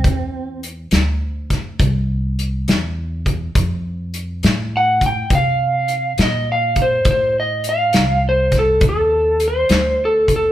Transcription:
<<
  \new Staff \with { instrumentName = "Electric slide guitar" } { \time 12/8 \key f \major \tempo 4. = 68 r1. | r2 fis''8 g''8 f''4. ees''8 f''8 c''8 | c''8 ees''8 f''4 c''8 a'8 a'4 c''4 a'8 a'8 | }
  \new Staff \with { instrumentName = "Clean electric guitar" } { \time 12/8 \key f \major c'4 r1 r4 | r1. | r1. | }
  \new Staff \with { instrumentName = "Upright bass" } { \clef bass \time 12/8 \key f \major e,4. d,4. c,4. e,4. | f,4. a,4. c4. bes,4. | a,4. c,4. ees,4. d,4. | }
  \new DrumStaff \with { instrumentName = "Drums" } \drummode { \time 12/8 <hh bd>4 hh8 <hh sn>4 <hh bd sn>8 <hh bd>4 hh8 <hh sn>4 <hh bd>8 | <hh bd>4 hh8 <hh sn>4 <hh bd>8 <hh bd>4 hh8 <hh sn>4 <hh bd>8 | <hh bd>4 hh8 <hh sn>4 <hh bd sn>8 <hh bd>4 hh8 <hh sn>4 <hh bd>8 | }
>>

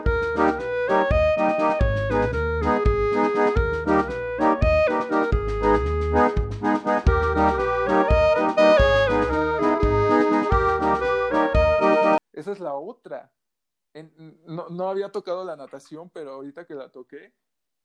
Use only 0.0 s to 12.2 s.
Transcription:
<<
  \new Staff \with { instrumentName = "Clarinet" } { \time 7/8 \key gis \minor \tempo 4 = 120 ais'8 ais'8 b'8 cis''8 dis''8 dis''4 | cis''8 b'8 ais'8 gis'8 gis'4. | ais'8 ais'8 b'8 cis''8 dis''8 b'8 ais'8 | gis'2~ gis'8 r4 |
ais'8 ais'8 b'8 cis''8 dis''8 dis''8 dis''8 | cis''8 b'8 ais'8 gis'8 gis'4. | ais'8 ais'8 b'8 cis''8 dis''8 dis''4 | }
  \new Staff \with { instrumentName = "Accordion" } { \time 7/8 \key gis \minor r2. r8 | r2. r8 | r2. r8 | r2. r8 |
g'8 g'8 g'8 ais'8 ais'8 b'8 b'8 | gis'8 gis'8 dis'8 e'8 dis'4. | g'8 g'8 g'8 ais'8 ais'8 ais'4 | }
  \new Staff \with { instrumentName = "Accordion" } { \time 7/8 \key gis \minor r8 <g ais dis' g'>8 r8 <g ais dis' g'>8 r8 <g ais dis' g'>8 <g ais dis' g'>8 | r8 <gis b dis' gis'>8 r8 <gis b dis' gis'>8 r8 <gis b dis' gis'>8 <gis b dis' gis'>8 | r8 <g ais dis' g'>8 r8 <g ais dis' g'>8 r8 <g ais dis' g'>8 <g ais dis' g'>8 | r8 <gis b dis' gis'>8 r8 <gis b dis' gis'>8 r8 <gis b dis' gis'>8 <gis b dis' gis'>8 |
r8 <g ais dis' g'>8 r8 <g ais dis' g'>8 r8 <g ais dis' g'>8 <g ais dis' g'>8 | r8 <gis b dis' gis'>8 r8 <gis b dis' gis'>8 r8 <gis b dis' gis'>8 <gis b dis' gis'>8 | r8 <g ais dis' g'>8 r8 <g ais dis' g'>8 r8 <g ais dis' g'>8 <g ais dis' g'>8 | }
  \new Staff \with { instrumentName = "Upright bass" } { \clef bass \time 7/8 \key gis \minor dis,4 ais,,4 dis,8 r4 | gis,,4 dis,4 gis,,8 r4 | dis,4 ais,,4 dis,8 r4 | gis,,4 dis,4 gis,,8 r4 |
dis,4 ais,,4 dis,8 r4 | gis,,4 dis,4 gis,,8 r4 | dis,4 ais,,4 dis,8 r4 | }
  \new DrumStaff \with { instrumentName = "Drums" } \drummode { \time 7/8 bd16 sn16 sn16 sn16 sn8 sn8 bd8 sn16 sn16 sn16 sn16 | bd16 sn16 sn16 sn16 sn8 sn8 bd8 sn16 sn16 sn16 sn16 | bd16 sn16 sn16 sn16 sn8 sn8 bd8 sn16 sn16 sn16 sn16 | bd16 sn16 sn16 sn16 sn16 sn16 sn16 sn16 bd16 sn16 sn16 sn16 sn16 sn16 |
bd16 sn16 sn16 sn16 sn8 sn8 bd8 sn16 sn16 sn16 sn16 | bd16 sn16 sn16 sn16 sn8 sn8 bd8 sn16 sn16 sn16 sn16 | bd16 sn16 sn16 sn16 sn8 sn8 bd8 sn16 sn16 sn16 sn16 | }
>>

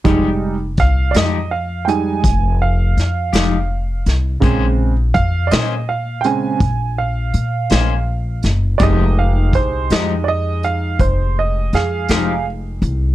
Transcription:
<<
  \new Staff \with { instrumentName = "Upright piano" } { \time 12/8 \key f \minor \tempo 4. = 55 r4 f''8 <d'' ees''>8 f''8 <g'' aes''>4 f''2 r8 | r4 f''8 <d'' ees''>8 f''8 <g'' aes''>4 f''2 r8 | <d'' ees''>8 f''8 c''8 ees''8 <d'' ees''>8 f''8 c''8 ees''8 <aes' f''>4 r4 | }
  \new Staff \with { instrumentName = "Upright piano" } { \clef bass \time 12/8 \key f \minor <g aes ees'>8 r2 <g aes ees'>8 r2. | <des aes c'>8 r2 <des aes c'>8 r2. | <aes ees' g'>1. | }
  \new Staff \with { instrumentName = "Clean electric guitar" } { \time 12/8 \key f \minor <f aes ees' g'>8 r4 <f aes ees' g'>8 r2 r8 <f aes ees' g'>8 r4 | <bes des' aes' c''>8 r4 <bes des' aes' c''>8 r2 r8 <bes des' aes' c''>8 r4 | <f aes ees' g'>8 r4 <f aes ees' g'>8 r2 r8 <f aes ees' g'>8 r4 | }
  \new Staff \with { instrumentName = "Upright bass" } { \clef bass \time 12/8 \key f \minor f,,4 c,8 f,4. f,,4 f,8 f,,4 c,8 | bes,,4 f,8 bes,4. bes,,4 bes,8 bes,,4 ges,,8 | f,,4 c,8 f,4. f,,4 f,8 f,,4 c,8 | }
  \new DrumStaff \with { instrumentName = "Drums" } \drummode { \time 12/8 <hh bd>4 <hh bd>8 <hh sn>4 hh8 <hh bd>4 <hh sn>8 <hh sn>4 <hh sn>8 | <hh bd>4 <hh bd>8 <hh sn>4 hh8 <hh bd>4 hh8 <hh sn>4 <hh sn>8 | <hh bd>4 <hh bd>8 <hh sn>4 hh8 <hh bd>4 <hh sn>8 <hh sn>4 hh8 | }
>>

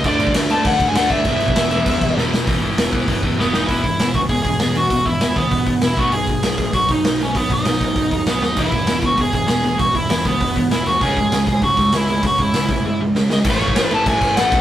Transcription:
<<
  \new Staff \with { instrumentName = "Lead electric guitar" } { \time 4/4 \key e \major \tempo 4 = 197 d''4 r8 a''8 fis''8. gis''16 fis''8 e''8~ | e''2. r4 | r2. b8 dis'8 | e'4. fis'8 gis'8 gis'8 gis'8 fis'8~ |
fis'8 e'4 b4. e'8 fis'8 | gis'2 fis'8 dis'4 cis'8 | b8 dis'2~ dis'8 b8 dis'8 | e'4. fis'8 gis'8 gis'8 gis'4 |
fis'8 e'4 b4. e'8 fis'8 | gis'2 fis'4 e'4 | fis'8 e'2 r4 dis''8 | cis''4. a''8 gis''4 fis''4 | }
  \new Staff \with { instrumentName = "Overdriven electric guitar" } { \clef bass \time 4/4 \key e \major <d a d'>4. <d a d'>4. <d a d'>4 | <e, b, e>4. <e, b, e>4. <e, b, e>4 | <e, b, e>8 <e, b, e>8 <e, b, e>8 <e, b, e>8 <e, b, e>8 <e, b, e>8 <e, b, e>8 <e, b, e>8 | <e, b, e>8 <e, b,>8 <e, b,>8 <e, b,>8 <e, b,>8 <e, b,>8 <e, b,>8 <e, b,>8 |
<e, b,>8 <e, b,>8 <e, b,>8 <e, b,>8 <e, b,>8 <e, b,>8 <e, b,>8 <b, fis b>8 | <b, fis>8 <b, fis>8 <b, fis>8 <b, fis>8 <b, fis>8 <b, fis>8 <b, fis>8 <b, fis>8 | <b, fis>8 <b, fis>8 <b, fis>8 <b, fis>8 <b, fis>8 <b, fis>8 <b, fis>8 <b, fis>8 | <e, b, e>8 <e, b,>8 <e, b,>8 <e, b,>8 <e, b,>8 <e, b,>8 <e, b,>8 <e, b,>8 |
<e, b,>8 <e, b,>8 <e, b,>8 <e, b,>8 <e, b,>8 <e, b,>8 <e, b,>8 <e, b,>8 | <cis gis cis'>8 <cis gis>8 <cis gis>8 <cis gis>8 <cis gis>8 <cis gis>8 <cis gis>8 <cis gis>8 | <cis gis>8 <cis gis>8 <cis gis>8 <cis gis>8 <cis gis>8 <cis gis>8 <cis gis>8 <cis gis>8 | <a, e a>4. <a, e a>4. <a, e a>8 <b, fis b>8 | }
  \new Staff \with { instrumentName = "Picked electric bass" } { \clef bass \time 4/4 \key e \major d,8 d,8 d,4 d8 d,8 d,8 d,8 | e,,8 e,,8 e,,4 e,8 e,,8 e,,8 e,,8 | e,,8 gis,,8 e,,8 e,,8 e,,8 e,,8 e,,8 e,,8 | e,,8 e,,8 e,,8 cis,8 e,,8 e,,8 e,,4 |
e,,8 e,,8 e,,8 cis,8 e,,8 gis,,8 e,,8 b,,8 | b,,8 b,,8 b,,8 a,,8 b,,8 b,,8 b,,4 | b,,8 b,,8 b,,8 a,,8 b,,8 dis,8 b,,8 dis,8 | e,,8 e,,8 e,,8 cis,8 e,,8 e,,8 e,,4 |
e,,8 e,,8 e,,8 cis,8 e,,8 gis,,8 e,,8 dis,8 | cis,8 cis,8 cis,8 b,,8 cis,8 cis,8 cis,4 | cis,8 cis,8 cis,8 b,,8 r2 | a,,8 a,,8 a,,4 a,8 a,,8 a,,8 b,,8 | }
  \new DrumStaff \with { instrumentName = "Drums" } \drummode { \time 4/4 <cymc bd>8 cymc16 bd16 <cymc sn>8 cymc8 <cymc bd>8 <cymc bd>8 <cymc sn>8 <cymc bd>8 | <cymc bd>8 cymc16 bd16 <cymc sn>8 cymc8 <cymc bd>8 <cymc bd>8 sn8 sn8 | <hho bd>4 <hho sn>8 bd8 <hho bd>8 bd8 sn8 sn8 | <hho bd>8 <hho bd>8 <hho sn>8 <hho bd>8 <hho bd>8 <hho bd>8 <hho sn>8 hho8 |
<hho bd>8 <hho bd>8 <hho sn>8 <hho bd>8 <hho bd>8 <hho bd>8 <hho sn>8 <hho bd>8 | hho8 <hho bd>8 <hho sn>8 <hho bd>8 <hho bd>8 <hho bd>8 <hho sn>8 hho8 | <hho bd>8 <hho bd>8 <hho sn>8 <hho bd>8 <hho bd>8 <hho bd>8 <hho sn>8 sn8 | <cymc hho bd>8 <hho bd>8 <hho sn>8 <hho bd>8 <hho bd>8 <hho bd>8 <hho sn>8 hho8 |
<hho bd>8 <hho bd>8 <hho sn>8 <hho bd>8 <hho bd>8 <hho bd>8 <hho sn>8 hho8 | <hho bd>8 <hho bd>8 <hho sn>8 <hho bd>8 <hho bd>8 <hho bd>8 <hho sn>8 hho8 | <hho bd>8 <hho bd>8 <hho sn>8 <hho bd>8 r4 sn8 sn8 | <cymc bd>8 cymc16 bd16 <cymc sn>8 cymc8 <cymc bd>8 <cymc bd>8 <cymc sn>8 <cymc bd>8 | }
>>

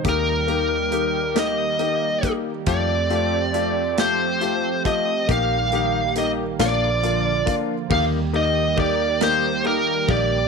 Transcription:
<<
  \new Staff \with { instrumentName = "Lead electric guitar" } { \time 6/8 \key ees \major \tempo 4. = 46 bes'4. ees''4 r8 | d''4. c''4 ees''8 | f''4 ees''8 d''4 r8 | f''8 ees''8 d''8 c''8 bes'8 d''8 | }
  \new Staff \with { instrumentName = "Grand piano" } { \time 6/8 \key ees \major <bes ees' g'>8 <bes ees' g'>8 <bes ees' g'>8 <bes ees' g'>8 <bes ees' g'>8 <bes ees' g'>8 | <a f' g'>8 <a f' g'>8 <a f' g'>8 <a f' g'>8 <a f' g'>8 <a f' g'>8 | <bes ees' g'>8 <bes ees' g'>8 <bes ees' g'>8 <bes d' f'>8 <bes d' f'>8 <bes d' f'>8 | <bes ees' g'>8 <bes ees' g'>8 <bes ees' g'>8 <bes ees' g'>8 <bes ees' g'>8 <bes ees' g'>8 | }
  \new Staff \with { instrumentName = "Analog synth pad" } { \time 6/8 \key ees \major << { <ees g g'>2. | <f a g'>2. | <ees g g'>4. <d f f'>4. | <ees g g'>2. | } \\ { bes2. | c'2. | bes2. | bes2. | } >> }
  \new Staff \with { instrumentName = "Fingered electric bass" } { \clef bass \time 6/8 \key ees \major ees,2. | f,2. | bes,,4. bes,,4 r8 | ees,2~ ees,8 bes,,8 | }
  \new DrumStaff \with { instrumentName = "Drums" } \drummode { \time 6/8 <hh bd>8 hh8 hh8 <hh sn>8 hh8 <hh bd>8 | <hh bd>8 hh8 hh8 <hh sn>8 hh8 <hh bd>8 | <hh bd>8 hh8 hh8 <hh sn>8 hh8 <hh bd>8 | <cymc bd>8 cymr8 <bd cymr>8 <cymr sn>8 cymr8 <bd cymr>8 | }
>>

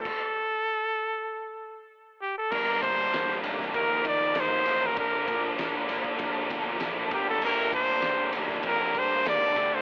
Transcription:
<<
  \new Staff \with { instrumentName = "Trumpet" } { \time 4/4 \key g \minor \tempo 4 = 98 a'2. r8 g'16 a'16 | bes'8 c''4 r8 bes'8 d''8 c''8. bes'16 | bes'4 r2 r8 g'16 a'16 | bes'8 c''4 r8 bes'8 c''8 d''8. c''16 | }
  \new Staff \with { instrumentName = "Distorted electric guitar" } { \time 4/4 \key g \minor r1 | <g bes d'>8 <g bes d'>8 <g bes d'>8 <g bes d'>8 <f bes ees'>8 <f bes ees'>8 <f bes ees'>8 <f bes ees'>8 | <f bes d'>8 <f bes d'>8 <f bes d'>8 <f bes d'>8 <f bes d'>8 <f bes d'>8 <f bes d'>8 <bes d' g'>8 | <bes d' g'>8 <bes d' g'>8 <bes d' g'>8 <bes d' g'>8 <bes d' g'>8 <bes d' g'>8 <bes d' g'>8 <a d' g'>8 | }
  \new Staff \with { instrumentName = "Overdriven electric guitar" } { \time 4/4 \key g \minor r1 | <g bes d' bes'>8 <g bes d' bes'>8 <g bes d' bes'>8 <g bes d' bes'>8 <ees f bes ees' bes'>8 <ees f bes ees' bes'>8 <ees f bes ees' bes'>8 <ees f bes ees' bes'>8 | <bes, d f bes d' bes'>8 <bes, d f bes d' bes'>8 <bes, d f bes d' bes'>8 <bes, d f bes d' bes'>8 <bes, d f bes d' bes'>8 <bes, d f bes d' bes'>8 <bes, d f bes d' bes'>8 <g, d g bes d' bes'>8 | <g, d g bes d' bes'>8 <g, d g bes d' bes'>8 <g, d g bes d' bes'>8 <g, d g bes d' bes'>8 <g, d g bes d' bes'>8 <g, d g bes d' bes'>8 <g, d g bes d' bes'>8 <d g d' a'>8 | }
  \new Staff \with { instrumentName = "Fingered electric bass" } { \clef bass \time 4/4 \key g \minor r1 | g,,4 g,,8 f,,8 ees,8 ees8 ees,8 a,,8 | bes,,4 bes,,8 bes,,8 bes,,8 g,,8 bes,,8 g,,8 | g,,4 g,,8 f,,8 f,8 g,8 ees,8 d,8 | }
  \new DrumStaff \with { instrumentName = "Drums" } \drummode { \time 4/4 <cymc bd>4 r4 r4 r4 | <cymc bd>8 <bd cymr>8 <cymr sn>16 sn16 cymr16 <bd sn>16 <bd cymr>8 <bd cymr>8 <cymr sn>8 cymr8 | <bd cymr>8 <bd cymr>8 <cymr sn>8 cymr16 bd16 <bd cymr>8 <bd cymr>8 <cymr sn>8 <bd cymr>8 | cymc8 <bd cymr>8 <cymr sn>8 cymr16 <bd sn>16 <bd cymr>8 <bd cymr>8 <cymr sn>8 <bd cymr>8 | }
>>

